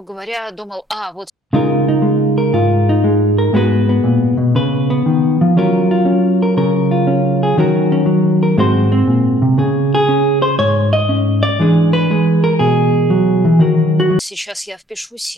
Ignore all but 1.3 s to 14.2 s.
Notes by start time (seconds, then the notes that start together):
1.53 C#3 G#3 D#4 F4 A#4
1.88 D#4
2.02 G#3
2.38 A#4
2.53 G#2 F4
2.89 D#4
3.04 G#3
3.38 A#4
3.53 G#2 G#3 B3 F#4 B4
3.89 B3
4.04 A#2
4.38 B2
4.55 C#3 B4
4.90 B3
5.06 D#3
5.41 F3
5.57 F#3 C#4 F4 A#4
5.91 F4
6.05 C#4
6.42 A#4
6.57 C#3 A#4
6.91 F4
7.07 C#4
7.43 G#4
7.57 D#3 F#3 C#4 F#4 A#4
7.92 C#4
8.06 F#3
8.43 A#4
8.57 G#2 G#3 C4 F#4 C5
8.92 C4
9.07 A#2
9.42 C3
9.58 C#3 G#4
9.95 G#4
10.09 C#4
10.42 C5
10.59 G#2 C#5
10.93 D#5
11.09 C#4
11.43 D5
11.60 E3 G#3 D4 G#4
11.93 B4
12.10 G#3 G#4
12.44 A#4
12.59 B2 G#4
13.10 F#3
13.45 E3
13.59 D#3 F#3 F#4 A#4
14.00 F#4
14.10 F#3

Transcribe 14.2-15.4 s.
сейчас я впишусь,